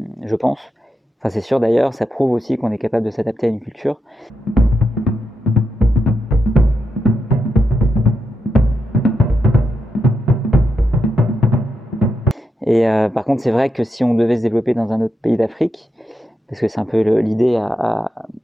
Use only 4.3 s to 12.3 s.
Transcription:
4.47 taiko high soft
4.56 taiko medium
4.56 taiko low-mid medium
4.56 taiko high medium
4.72 taiko low-mid medium
4.81 taiko low-mid medium
4.97 taiko high medium
5.07 taiko low-mid medium
5.07 taiko high medium
5.46 taiko low-mid medium
5.46 taiko high medium
5.56 taiko low-mid medium
5.56 taiko high medium
5.81 taiko medium
5.81 taiko low-mid medium
5.81 taiko high soft
5.96 taiko low-mid medium
5.96 taiko high medium
6.06 taiko low-mid medium
6.06 taiko high medium
6.31 taiko medium
6.31 taiko low-mid medium
6.46 taiko high medium
6.56 taiko medium
6.56 taiko low-mid medium
6.56 taiko mid medium
6.56 taiko high medium
6.96 taiko high soft
7.06 taiko low-mid medium
7.06 taiko mid medium
7.06 taiko high medium
7.31 taiko low-mid medium
7.31 taiko mid loud
7.46 taiko high soft
7.56 taiko medium
7.56 taiko low-mid medium
7.56 taiko mid medium
7.56 taiko high medium
7.71 taiko low-mid medium
7.71 taiko mid medium
7.81 taiko medium
7.81 taiko low-mid medium
7.81 taiko mid medium
7.81 taiko high soft
7.96 taiko low-mid medium
7.96 taiko mid medium
7.96 taiko high soft
8.06 taiko low-mid medium
8.06 taiko mid medium
8.06 taiko high medium
8.46 taiko high soft
8.55 taiko loud
8.55 taiko low-mid loud
8.55 taiko mid medium
8.55 taiko high medium
8.95 taiko low-mid medium
8.95 taiko mid medium
8.95 taiko high medium
9.05 taiko high medium
9.20 taiko low-mid medium
9.20 taiko mid loud
9.30 taiko medium
9.44 taiko low-mid loud
9.44 taiko mid medium
9.44 taiko high medium
9.54 taiko medium
9.54 taiko low-mid loud
9.54 taiko mid loud
9.54 taiko high medium
9.95 taiko high medium
10.04 taiko low-mid loud
10.04 taiko mid medium
10.04 taiko high medium
10.29 taiko low-mid medium
10.29 taiko mid loud
10.45 taiko high medium
10.53 taiko medium
10.53 taiko low-mid loud
10.53 taiko mid loud
10.53 taiko high medium
10.78 taiko medium
10.93 taiko low-mid medium
10.93 taiko mid medium
11.04 taiko high medium
11.18 taiko low-mid loud
11.18 taiko mid loud
11.29 taiko high medium
11.43 taiko low-mid loud
11.43 taiko mid medium
11.43 taiko high soft
11.53 taiko low-mid loud
11.53 taiko mid loud
11.53 taiko high medium
11.93 taiko high soft
12.01 taiko low-mid loud
12.01 taiko mid medium
12.01 taiko high medium
12.27 taiko low-mid loud
12.27 taiko mid medium

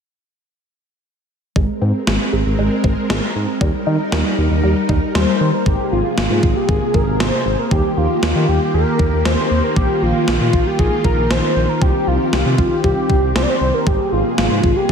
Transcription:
1.56 1.66 G#1 loud
1.56 1.72 G#3 medium
1.56 3.59 G#3 medium
1.56 3.59 C4 medium
1.56 3.59 A#4 medium
1.56 kick loud
1.82 1.92 G#2 medium
1.82 1.98 C4 medium
2.07 2.18 G#1 loud
2.07 2.23 G#3 medium
2.07 snare loud
2.33 2.43 G#1 medium
2.33 2.49 G#3 medium
2.46 2.56 G#1 medium
2.59 2.69 G#1 loud
2.59 2.75 G#3 medium
2.84 2.95 G#1 loud
2.84 3.00 C4 medium
2.84 kick medium
3.10 3.20 G#1 medium
3.10 3.26 G#3 medium
3.10 snare loud
3.36 3.46 G#2 loud
3.61 3.72 D#2 loud
3.61 3.77 G3 medium
3.61 5.64 G3 medium
3.61 5.64 D#4 medium
3.61 5.64 A#4 medium
3.61 kick loud
3.87 3.97 D#3 loud
3.87 4.03 D#4 medium
4.12 4.23 D#2 loud
4.12 4.29 G3 medium
4.12 snare loud
4.38 4.49 D#2 medium
4.38 4.54 G3 medium
4.51 4.61 D#2 loud
4.64 4.74 D#2 loud
4.64 4.80 G3 medium
4.89 5.00 D#2 medium
4.89 5.05 D#4 medium
4.89 kick medium
5.15 5.25 D#2 loud
5.15 5.31 G3 medium
5.15 5.55 C5 medium
5.15 snare loud
5.41 5.51 D#3 loud
5.54 5.68 A#4 medium
5.66 5.77 G#1 loud
5.66 7.69 C3 medium
5.66 7.69 A#3 medium
5.66 5.92 G4 medium
5.66 7.69 G#4 medium
5.66 kick loud
5.92 6.02 G#1 loud
5.92 6.16 F4 medium
6.18 6.28 G#1 loud
6.18 6.58 F4 medium
6.18 snare loud
6.30 6.41 G#2 medium
6.43 6.54 G#1 medium
6.43 kick medium
6.56 6.71 G4 medium
6.69 6.79 G#1 loud
6.69 6.96 G#4 medium
6.69 kick medium
6.94 7.05 G#1 medium
6.94 7.22 A#4 medium
6.94 kick medium
7.07 7.18 G#1 medium
7.20 7.31 G#1 loud
7.20 7.60 C5 medium
7.20 snare loud
7.46 7.56 G#1 loud
7.59 7.71 A#4 medium
7.71 7.82 D#2 loud
7.71 13.83 D#3 medium
7.71 11.78 A#3 medium
7.71 9.74 G4 medium
7.71 7.99 G4 medium
7.71 kick loud
7.97 8.08 D#2 loud
7.97 8.22 F4 medium
8.23 8.33 D#2 loud
8.23 8.50 F4 medium
8.23 snare loud
8.36 8.46 D#3 loud
8.48 8.59 D#2 loud
8.48 8.74 G4 medium
8.74 8.84 D#2 loud
8.74 9.27 A#4 loud
8.99 9.10 D#2 loud
8.99 kick medium
9.12 9.23 D#2 loud
9.25 9.36 D#2 loud
9.25 9.65 C5 medium
9.25 snare loud
9.51 9.61 D#2 loud
9.64 9.76 A#4 medium
9.76 9.87 A#1 loud
9.76 11.80 F4 medium
9.76 10.04 G4 loud
9.76 kick loud
10.02 10.13 A#1 loud
10.02 10.27 F4 medium
10.28 10.38 A#1 loud
10.28 10.68 F4 medium
10.28 snare loud
10.41 10.51 A#2 medium
10.53 10.64 A#1 medium
10.53 kick medium
10.66 10.81 G4 medium
10.79 10.89 A#1 loud
10.79 11.04 G#4 medium
10.79 kick medium
11.04 11.15 A#1 medium
11.04 11.32 A#4 medium
11.04 kick medium
11.18 11.28 A#1 medium
11.30 11.41 A#1 loud
11.30 11.70 C5 loud
11.30 snare loud
11.56 11.66 A#1 loud
11.69 11.83 A#4 medium
11.82 11.92 C2 loud
11.82 13.85 C4 medium
11.82 13.85 G4 medium
11.82 12.09 G4 loud
11.82 kick loud
12.07 12.18 C2 loud
12.07 12.32 F4 medium
12.33 12.43 C2 medium
12.33 12.81 F4 medium
12.33 snare loud
12.46 12.56 C3 medium
12.58 12.69 C2 medium
12.58 kick medium
12.84 12.95 C2 loud
12.84 13.37 G4 loud
12.84 kick medium
13.10 13.20 C2 loud
13.10 kick medium
13.23 13.33 C2 medium
13.35 13.46 C2 loud
13.35 13.44 C5 medium
13.35 snare loud
13.43 13.51 D5 medium
13.49 13.76 C5 medium
13.61 13.72 C2 medium
13.74 13.88 A#4 medium
13.87 13.97 G#1 loud
13.87 14.92 C3 medium
13.87 14.92 A#3 medium
13.87 14.12 G4 loud
13.87 14.92 G#4 medium
13.87 kick loud
14.12 14.23 G#1 loud
14.12 14.36 F4 medium
14.38 14.48 G#1 loud
14.38 14.78 F4 medium
14.38 snare loud
14.51 14.61 G#2 medium
14.64 14.74 G#1 medium
14.64 kick medium
14.76 14.91 G4 medium

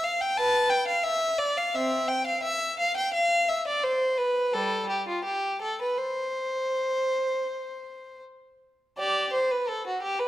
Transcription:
0.04 0.21 F5 medium
0.21 0.38 G5 medium
0.38 0.69 B4 medium
0.38 0.72 A5 medium
0.70 0.88 G5 medium
0.88 1.05 F5 medium
1.03 1.38 E5 medium
1.38 1.56 D5 medium
1.57 1.74 F5 medium
1.74 2.06 C4 medium
1.74 2.09 E5 medium
2.08 2.26 G5 medium
2.27 2.44 F5 medium
2.43 2.78 E5 medium
2.79 2.96 F5 medium
2.97 3.13 G5 medium
3.14 3.48 F5 medium
3.49 3.66 E5 medium
3.68 3.84 D5 medium
3.84 4.19 C5 medium
4.17 4.54 B4 medium
4.53 4.87 G3 medium
4.53 4.89 A4 medium
4.90 5.07 G4 medium
5.08 5.25 F4 medium
5.24 5.60 G4 medium
5.62 5.80 A4 medium
5.82 5.99 B4 medium
5.99 8.22 C5 medium
8.98 9.31 G4 medium
8.98 9.31 D5 medium
9.33 9.50 C5 medium
9.51 9.69 B4 medium
9.69 9.86 A4 medium
9.87 10.04 F#4 medium
10.02 10.20 G4 medium
10.20 10.28 B4 medium

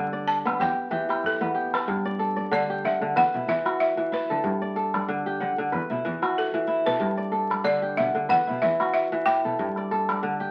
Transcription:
0.00 0.65 G2 medium
0.00 0.65 D3 medium
0.00 0.45 B3 medium
0.00 0.59 G4 medium
0.00 0.54 B4 medium
0.00 0.30 G5 medium
0.00 0.57 G5 medium
0.13 1.24 D5 medium
0.28 0.61 A5 medium
0.45 1.40 B3 medium
0.45 calabash click medium
0.60 0.68 E2 medium
0.60 0.91 G4 medium
0.60 1.20 G5 medium
0.60 calabash thump medium
0.60 calabash click soft
0.91 0.99 E2 medium
0.91 1.93 E3 medium
0.91 1.09 G4 medium
1.09 1.54 G4 medium
1.09 calabash click soft
1.24 1.71 A4 medium
1.24 calabash thump medium
1.24 calabash click soft
1.41 1.49 E2 medium
1.41 3.27 B3 medium
1.41 calabash click soft
1.54 2.69 G4 medium
1.74 2.55 B4 medium
1.74 calabash click medium
1.87 1.95 G2 medium
1.87 3.21 G2 medium
1.87 calabash thump medium
2.05 2.36 D5 medium
2.19 3.51 A4 medium
2.36 2.46 G2 medium
2.36 3.47 D5 medium
2.51 3.00 D3 medium
2.51 2.85 D5 medium
2.70 3.71 G4 medium
2.84 2.92 D3 medium
2.84 3.17 E5 medium
2.84 3.81 F#5 medium
3.01 3.21 D3 medium
3.16 3.24 E2 medium
3.16 4.39 B4 medium
3.16 3.49 F#5 loud
3.16 calabash thump medium
3.16 calabash click soft
3.34 3.42 B2 medium
3.34 4.12 E4 medium
3.48 3.56 E2 medium
3.48 3.96 E3 medium
3.48 3.79 E5 medium
3.65 4.50 F#4 medium
3.65 calabash click soft
3.80 4.13 E5 medium
3.97 4.49 E3 medium
4.12 5.69 E4 medium
4.12 4.73 B4 medium
4.30 4.38 D3 medium
4.30 4.76 A4 medium
4.44 5.78 G2 medium
4.44 4.53 G2 medium
4.44 calabash thump medium
4.62 4.94 D5 medium
4.76 6.08 A4 medium
4.94 5.03 G2 medium
4.94 6.05 D5 medium
4.94 calabash click soft
5.08 5.57 D3 medium
5.26 6.28 G4 medium
5.40 5.49 D3 medium
5.40 6.37 F#5 medium
5.58 5.78 D3 medium
5.72 5.81 E2 medium
5.72 6.95 B4 medium
5.72 calabash thump medium
5.72 calabash click soft
5.90 5.99 B2 medium
5.90 6.67 E4 medium
6.05 6.14 E2 medium
6.05 6.53 E3 medium
6.22 7.06 F#4 medium
6.22 calabash click soft
6.38 6.89 A4 medium
6.54 7.06 E3 medium
6.67 8.24 E4 medium
6.86 6.95 B2 medium
6.86 7.31 A4 medium
6.86 7.68 B4 medium
7.00 8.35 G2 medium
7.00 7.09 G2 medium
7.00 calabash thump medium
7.17 7.50 D5 medium
7.32 8.63 A4 medium
7.50 7.59 G2 medium
7.50 8.61 D5 medium
7.50 calabash click soft
7.64 8.13 D3 medium
7.64 7.98 D5 medium
7.82 8.86 G4 medium
7.97 8.07 B2 medium
7.97 8.31 E5 medium
7.97 8.94 F#5 medium
8.15 8.35 D3 medium
8.29 8.39 E2 medium
8.29 9.52 B4 medium
8.29 8.63 F#5 loud
8.29 calabash thump medium
8.29 calabash click soft
8.47 8.57 B2 medium
8.47 9.27 E4 medium
8.62 8.71 E2 medium
8.62 9.11 E3 medium
8.62 8.92 E5 medium
8.80 9.65 F#4 medium
8.80 calabash click soft
8.94 9.27 E5 medium
9.12 9.64 E3 medium
9.26 10.50 E4 medium
9.26 9.86 G5 medium
9.45 9.53 B2 medium
9.45 9.91 A4 medium
9.59 10.50 G2 medium
9.59 9.68 G2 loud
9.59 calabash thump medium
9.76 10.09 D5 medium
9.76 calabash click soft
9.91 10.50 A4 medium
9.91 calabash click soft
10.09 10.18 G2 medium
10.09 10.50 D5 medium
10.09 calabash click soft
10.23 10.50 D3 medium
10.40 10.50 G4 medium

